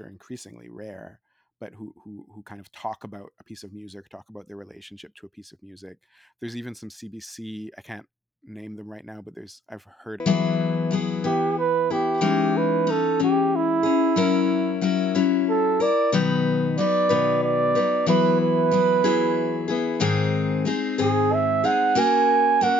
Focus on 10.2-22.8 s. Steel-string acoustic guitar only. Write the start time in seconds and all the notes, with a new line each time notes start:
10.26 E3 F#3 B3 E4 G#4
10.91 F#3 B3 E4 G#4
11.24 E3 B3 E4
11.90 B3 E4
12.21 E3 G#3 C#4 D#4
12.87 C#4 D#4
13.20 E3 G#3 C#4
13.83 C#4 G#4
14.16 F#3 C#4 E4 A#4
14.81 F#3 C#4 E4 A#4
15.15 F#3 C#4 E4
15.80 E4 A#4
16.12 B2 D#3 F#3 B3 D#4 B4
16.78 F#3 B3 D#4 B4
17.09 B2 D#3 F#3 B3 D#4 B4
17.75 F#3 B3 D#4 B4
18.06 E3 F#3 B3 E4 G#4
18.71 F#3 B3 E4 G#4
19.04 E3 F#3 B3 E4 G#4
19.68 B3 E4 G#4
20.00 G#2 D#3 G#3 C4 D#4 G#4
20.65 G#3 C4 D#4 G#4
20.98 G#2 D#3 G#3 C4 G#4
21.64 G#3 C4 D#4 G#4
21.95 A#3 C#4 F#4 A#4
22.61 A#3 C#4 F#4 A#4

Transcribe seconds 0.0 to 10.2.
are increasingly rare but who who who kind of talk about a piece of music, talk about their relationship to a piece of music. There's even some CBC. I can't name them right now, but there's I've heard